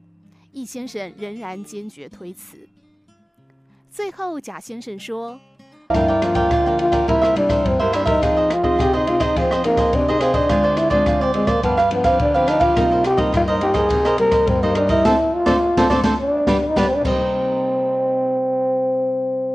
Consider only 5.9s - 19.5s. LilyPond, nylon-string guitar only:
\new Staff \with { instrumentName = "Nylon-string guitar" } { \time 4/4 \key c \minor \tempo 4 = 105 << { <f bes d'>16 r16 <f bes d'>8. <f bes d'>8. <g bes e'>8 <g bes e'>8. <g bes e'>8. | <c' ees' aes'>8 r16 <c' ees' aes'>8. <c' ees' aes'>8 <c' ees' aes'>16 r16 <c' ees' aes'>8. <c' ees' aes'>8. | <aes c' f'>8. <aes c' f'>8. <aes c' f'>16 r16 <f b d'>16 r16 <f b d'>8 r16 <f b d'>8. | <g bes ees'>8 r16 <g bes ees'>8. <g bes ees'>8. r16 <g bes ees'>8. <g bes ees'>8. |
<a c' d'>16 r8 <a c' d'>16 r16 <a c' d'>16 <a c' d'>16 <a c' d'>16 r8 <g b d'>16 r16 <g b d'>16 r16 <c g bes ees'>8~ | <c g bes ees'>1 | } \\ { g,4 d4 c4 g,4 | f4 c4 f4 c4 | d4 d4 g,4 d4 | c4 g,4 c4 g,4 |
r1 | r1 | } >> }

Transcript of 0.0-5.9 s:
易先生仍然坚决推辞。最后，贾先生说